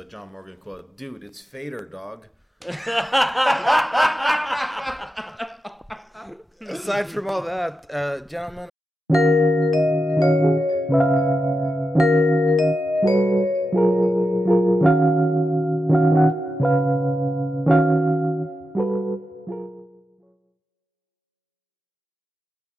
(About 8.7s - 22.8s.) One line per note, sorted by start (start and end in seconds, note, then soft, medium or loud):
9.10 9.79 D#3 loud
9.10 9.80 C#4 medium
9.10 9.81 F#4 medium
9.14 9.69 A#4 medium
9.14 9.82 F5 loud
9.73 10.21 D#5 medium
10.17 10.33 D#3 medium
10.17 10.33 C#4 medium
10.17 10.34 F#4 medium
10.22 10.76 C#5 medium
10.22 10.35 F5 medium
10.39 10.54 D#3 medium
10.39 10.55 C#4 medium
10.39 10.56 F#4 medium
10.44 10.56 G#4 medium
10.89 11.58 C#3 medium
10.89 11.59 C#4 medium
10.89 11.60 B4 medium
10.94 11.01 E5 medium
11.00 11.64 F5 loud
11.95 12.65 D#3 loud
11.95 12.66 C#4 medium
11.95 12.67 F#4 medium
12.00 12.54 A#4 medium
12.00 12.67 F5 loud
12.59 13.03 D#5 medium
13.03 13.40 G3 medium
13.03 13.40 F#4 medium
13.03 13.41 A4 medium
13.07 13.42 B4 medium
13.07 13.62 C#5 medium
13.73 14.22 F#3 medium
13.73 14.23 F4 medium
13.73 14.24 G#4 medium
13.78 14.24 A#4 loud
14.46 14.73 F#3 medium
14.46 14.74 F4 medium
14.46 14.75 G#4 medium
14.50 14.76 A#4 medium
14.81 15.51 D#3 loud
14.81 15.52 C#4 loud
14.81 15.52 F#4 loud
14.86 15.53 F5 loud
15.90 16.05 D#3 loud
15.90 16.06 C#4 medium
15.90 16.06 F#4 medium
15.95 16.07 F5 medium
16.12 16.26 D#3 medium
16.12 16.27 C#4 medium
16.12 16.28 F#4 medium
16.17 16.28 F#5 medium
16.60 17.29 C#3 loud
16.60 17.30 C#4 medium
16.60 17.31 B4 medium
16.65 17.32 F5 loud
17.66 18.36 D#3 loud
17.66 18.37 C#4 loud
17.66 18.38 F#4 loud
17.71 18.39 F5 loud
18.75 19.12 G3 medium
18.75 19.12 F#4 medium
18.75 19.13 A4 medium
18.80 19.14 B4 medium
19.47 19.95 F#3 medium
19.47 19.96 F4 medium
19.47 19.97 G#4 medium
19.52 19.97 A#4 loud
20.18 20.45 F#3 medium
20.18 20.46 F4 medium
20.18 20.47 G#4 medium
20.23 20.47 C#5 medium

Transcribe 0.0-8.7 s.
John Morgan quote Dude, it's Fader, dog. Aside from all that, uh, gentlemen,